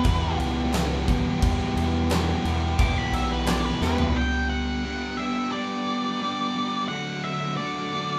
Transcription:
0.00 1.05 B3 medium
0.00 1.05 E4 medium
0.00 1.05 G4 medium
0.00 0.37 B4 loud
0.00 1.05 B4 medium
0.04 0.33 E2 loud
0.04 0.71 E2 loud
0.04 0.72 B2 loud
0.04 0.72 E3 medium
0.04 0.74 G3 loud
0.04 0.74 B3 loud
0.04 0.74 G4 loud
0.04 kick loud
0.04 clap medium
0.04 crash medium
0.39 1.25 C#2 medium
0.39 crash medium
0.73 1.06 E2 medium
0.73 1.07 B2 medium
0.73 1.07 E3 medium
0.73 1.08 G3 medium
0.73 1.09 B3 medium
0.73 1.09 G4 medium
0.73 snare loud
0.73 clap loud
0.73 crash medium
1.07 1.41 E2 medium
1.07 1.41 B2 medium
1.07 1.42 E3 medium
1.07 1.42 G3 medium
1.07 1.42 B3 medium
1.07 4.13 E4 medium
1.07 4.13 G4 medium
1.07 1.42 G4 medium
1.07 4.13 B4 medium
1.07 kick medium
1.07 crash medium
1.42 2.08 E2 medium
1.42 1.57 E2 loud
1.42 2.09 B2 loud
1.42 2.10 E3 loud
1.42 2.10 G3 loud
1.42 2.10 B3 loud
1.42 2.11 G4 medium
1.42 kick loud
1.42 crash medium
1.76 2.33 E2 medium
1.76 crash medium
2.10 2.43 E2 medium
2.10 2.44 B2 medium
2.10 2.44 E3 medium
2.10 2.45 G3 medium
2.10 2.45 B3 loud
2.10 2.45 G4 medium
2.10 snare loud
2.10 clap loud
2.10 crash medium
2.44 2.77 E2 medium
2.44 2.73 E2 medium
2.44 2.78 B2 medium
2.44 2.78 E3 medium
2.44 2.78 G3 medium
2.44 2.79 B3 loud
2.44 2.79 G4 loud
2.44 crash medium
2.78 3.45 E2 medium
2.78 2.94 E2 loud
2.78 3.46 B2 medium
2.78 3.46 E3 loud
2.78 3.47 G3 loud
2.78 3.47 B3 loud
2.78 3.47 G4 loud
2.78 2.98 D6 loud
2.78 kick loud
2.78 crash medium
2.98 3.14 B5 medium
3.13 3.70 B1 medium
3.13 3.31 E5 medium
3.13 crash medium
3.32 3.48 B4 medium
3.46 3.80 E2 medium
3.46 3.80 B2 medium
3.46 3.81 E3 medium
3.46 3.81 G3 medium
3.46 3.81 B3 loud
3.46 3.82 G4 medium
3.46 3.65 D5 medium
3.46 snare loud
3.46 clap loud
3.46 crash medium
3.65 3.82 B4 medium
3.81 4.14 E2 medium
3.81 4.10 E2 loud
3.81 4.14 B2 medium
3.81 4.14 E3 medium
3.81 4.14 G3 medium
3.81 4.14 B3 medium
3.81 4.15 G4 medium
3.81 4.16 B4 loud
3.81 snare medium
3.98 floor tom medium
4.15 4.83 G3 medium
4.15 6.87 B3 medium
4.15 4.83 B3 medium
4.15 6.87 D4 medium
4.15 4.84 D4 medium
4.15 6.87 G4 medium
4.15 4.84 G4 loud
4.15 6.87 B4 medium
4.15 4.49 G5 loud
4.50 5.21 F#5 loud
4.84 5.17 G3 medium
4.84 5.18 B3 medium
4.84 5.19 D4 medium
4.84 5.18 G4 loud
5.17 5.52 G3 medium
5.17 5.52 B3 medium
5.17 5.53 D4 loud
5.17 5.53 G4 loud
5.17 5.50 E5 loud
5.52 6.20 G3 loud
5.52 6.21 B3 medium
5.52 6.21 D4 loud
5.52 6.22 G4 loud
5.52 6.85 D5 loud
6.22 6.55 G3 medium
6.22 6.56 B3 medium
6.22 6.56 D4 loud
6.22 6.56 G4 loud
6.56 6.88 G3 medium
6.56 6.88 B3 medium
6.56 6.89 D4 medium
6.56 6.89 G4 loud
6.88 7.57 D3 medium
6.88 7.57 F#3 loud
6.88 8.18 A3 medium
6.88 7.58 A3 loud
6.88 8.18 D4 medium
6.88 7.58 D4 loud
6.88 8.18 F#4 medium
6.88 7.59 F#4 loud
6.88 8.18 A4 medium
6.88 7.24 F#5 loud
7.24 7.56 E5 medium
7.57 7.92 D3 medium
7.57 7.92 F#3 medium
7.57 7.92 A3 medium
7.57 7.93 D4 medium
7.57 7.93 F#4 medium
7.57 8.18 D5 medium
7.93 8.18 D3 loud
7.93 8.18 F#3 medium
7.93 8.18 A3 loud
7.93 8.18 D4 loud
7.93 8.18 F#4 medium

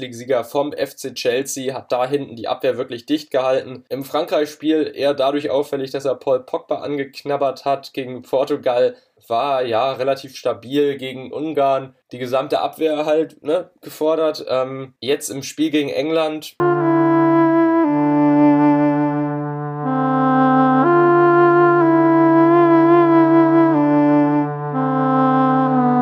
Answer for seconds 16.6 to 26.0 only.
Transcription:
16.60 17.68 D3 soft
16.60 16.74 F4 loud
16.74 16.83 F4 medium
16.82 17.86 E4 medium
17.84 26.02 D3 soft
17.84 19.57 D4 medium
19.84 20.86 C4 medium
20.84 21.83 F4 medium
21.82 22.52 E4 loud
22.52 22.67 F4 loud
22.67 22.91 E4 loud
22.91 23.05 F4 loud
23.05 23.76 E4 loud
23.74 24.44 D4 loud
24.72 25.69 C4 medium
25.67 26.02 B3 medium

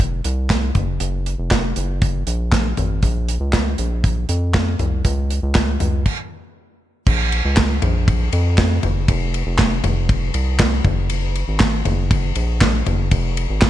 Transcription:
0.00 0.21 F1 medium
0.00 kick loud
0.00 closed hi-hat medium
0.24 0.72 C2 medium
0.24 closed hi-hat medium
0.50 kick loud
0.50 snare loud
0.50 clap medium
0.50 closed hi-hat medium
0.75 0.99 F#1 medium
0.75 kick medium
0.75 closed hi-hat medium
0.75 floor tom medium
1.00 1.36 F#1 medium
1.00 closed hi-hat medium
1.26 closed hi-hat medium
1.38 1.74 F1 medium
1.51 kick loud
1.51 snare loud
1.51 clap medium
1.51 closed hi-hat medium
1.76 2.23 F#1 medium
1.76 closed hi-hat medium
2.02 kick loud
2.02 closed hi-hat medium
2.27 2.74 A#1 medium
2.27 closed hi-hat medium
2.52 kick loud
2.52 snare loud
2.52 clap medium
2.52 closed hi-hat medium
2.77 3.01 G#1 medium
2.77 closed hi-hat medium
2.77 floor tom medium
3.03 3.38 A#1 medium
3.03 kick medium
3.03 closed hi-hat medium
3.29 closed hi-hat medium
3.40 3.76 C#2 medium
3.53 kick medium
3.53 snare loud
3.53 clap medium
3.53 closed hi-hat medium
3.78 4.25 A#1 medium
3.78 closed hi-hat medium
4.04 kick loud
4.04 closed hi-hat medium
4.29 4.76 F2 medium
4.29 closed hi-hat medium
4.54 kick loud
4.54 snare loud
4.54 clap medium
4.54 closed hi-hat medium
4.79 5.03 C2 medium
4.79 closed hi-hat medium
4.79 floor tom medium
5.05 5.40 C#2 loud
5.05 kick medium
5.05 closed hi-hat medium
5.30 closed hi-hat medium
5.43 5.78 C#2 medium
5.55 kick loud
5.55 snare loud
5.55 clap medium
5.55 closed hi-hat medium
5.80 6.04 C#2 medium
5.80 closed hi-hat medium
5.80 floor tom medium
6.06 kick medium
6.06 crash medium
7.07 7.42 A#1 medium
7.07 kick loud
7.07 crash medium
7.32 ride medium
7.45 7.80 C#2 medium
7.57 kick loud
7.57 snare loud
7.57 clap medium
7.57 ride medium
7.82 8.29 A#1 loud
7.82 floor tom medium
7.82 ride medium
8.08 kick loud
8.08 ride medium
8.33 8.80 F2 loud
8.33 ride medium
8.58 kick loud
8.58 snare loud
8.58 clap medium
8.58 ride medium
8.83 9.07 F#1 medium
8.83 floor tom medium
8.83 ride soft
9.08 9.44 F1 loud
9.08 kick loud
9.08 ride medium
9.34 ride medium
9.46 9.81 F1 loud
9.58 kick loud
9.58 snare loud
9.58 clap loud
9.58 ride medium
9.84 10.31 F1 loud
9.84 floor tom medium
9.84 ride medium
10.09 kick loud
10.09 ride medium
10.34 10.81 C2 medium
10.34 ride medium
10.59 kick loud
10.59 snare loud
10.59 clap medium
10.59 ride medium
10.85 11.44 F#1 loud
10.85 kick loud
10.85 floor tom medium
10.85 ride soft
11.10 ride medium
11.36 ride medium
11.48 11.83 G#1 medium
11.60 kick loud
11.60 snare loud
11.60 clap loud
11.60 ride medium
11.85 12.32 F#1 loud
11.85 floor tom medium
11.85 ride medium
12.11 kick loud
12.11 ride medium
12.35 12.83 A#1 loud
12.35 ride medium
12.61 kick loud
12.61 snare loud
12.61 clap medium
12.61 ride medium
12.86 13.10 F#1 loud
12.86 floor tom medium
12.86 ride soft
13.11 13.47 F1 loud
13.11 kick medium
13.11 ride medium
13.37 ride medium
13.49 13.69 G#1 medium
13.61 kick loud
13.61 snare loud
13.61 clap loud
13.61 ride medium

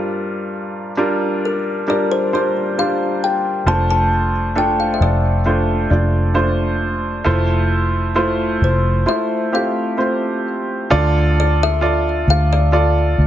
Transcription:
0.00 0.94 G2 soft
0.00 0.91 G3 medium
0.00 0.91 D4 medium
0.00 0.91 F4 medium
0.00 0.91 A#4 medium
0.97 1.83 G3 medium
0.97 1.83 D4 medium
0.97 1.83 F4 medium
0.97 1.84 A#4 medium
1.45 1.86 A#4 medium
1.87 2.30 G3 medium
1.87 2.30 D4 medium
1.87 2.31 F4 soft
1.87 2.31 A#4 medium
1.87 2.12 D5 medium
2.11 2.32 C5 medium
2.33 2.75 G3 soft
2.33 2.75 D4 medium
2.33 2.75 F4 soft
2.33 2.75 C5 medium
2.33 2.80 D5 medium
2.78 3.63 G3 medium
2.78 3.63 D4 medium
2.78 3.63 F4 medium
2.78 3.63 C5 medium
2.78 3.24 F5 medium
3.24 3.69 G5 medium
3.66 4.96 F1 medium
3.66 4.52 A3 medium
3.66 4.52 D4 medium
3.66 4.52 F4 medium
3.66 4.52 C5 medium
3.66 3.88 A5 medium
3.90 4.59 A5 medium
4.56 5.41 A3 medium
4.56 5.41 D4 medium
4.56 5.41 F4 medium
4.56 5.41 A4 medium
4.56 4.80 G5 medium
4.80 4.95 F5 medium
4.94 5.01 E5 medium
5.00 5.86 F1 medium
5.00 6.77 D5 medium
5.46 5.88 A3 medium
5.46 5.88 D4 medium
5.46 5.88 F4 medium
5.46 5.89 C5 medium
5.90 7.22 F1 medium
5.90 6.33 A3 medium
5.90 6.33 D4 soft
5.90 6.33 F4 soft
5.90 6.34 D5 medium
6.34 7.21 A3 medium
6.34 7.21 D4 medium
6.34 7.21 F4 medium
6.34 7.21 C5 medium
7.24 8.57 F1 medium
7.24 8.11 A3 medium
7.24 8.11 E4 medium
7.24 8.11 F4 medium
7.24 8.11 C5 medium
8.15 9.02 A3 medium
8.15 9.02 E4 medium
8.15 9.02 F4 medium
8.15 9.02 C5 medium
8.62 9.04 F1 medium
8.62 9.09 C5 medium
9.06 9.50 A3 medium
9.06 9.50 E4 medium
9.06 9.50 F4 medium
9.06 9.50 C5 medium
9.06 9.55 E5 medium
9.52 9.96 A3 medium
9.52 9.96 C4 soft
9.52 9.97 F4 soft
9.52 9.97 G4 medium
9.52 10.42 F5 medium
9.97 10.86 A3 medium
9.97 10.86 C4 soft
9.97 10.86 F4 soft
9.97 10.86 C5 medium
10.90 12.24 D2 loud
10.90 12.23 D3 medium
10.90 11.77 F4 medium
10.90 11.77 A4 medium
10.90 11.78 D5 loud
11.40 11.62 D5 medium
11.63 12.26 E5 medium
11.81 12.68 F4 medium
11.81 12.68 A4 medium
11.81 12.68 D5 medium
12.28 13.14 D2 medium
12.28 12.52 F5 medium
12.53 13.26 D5 medium
12.72 13.26 F4 medium
12.72 13.26 A4 medium
12.72 13.26 D5 medium
13.18 13.26 D2 medium

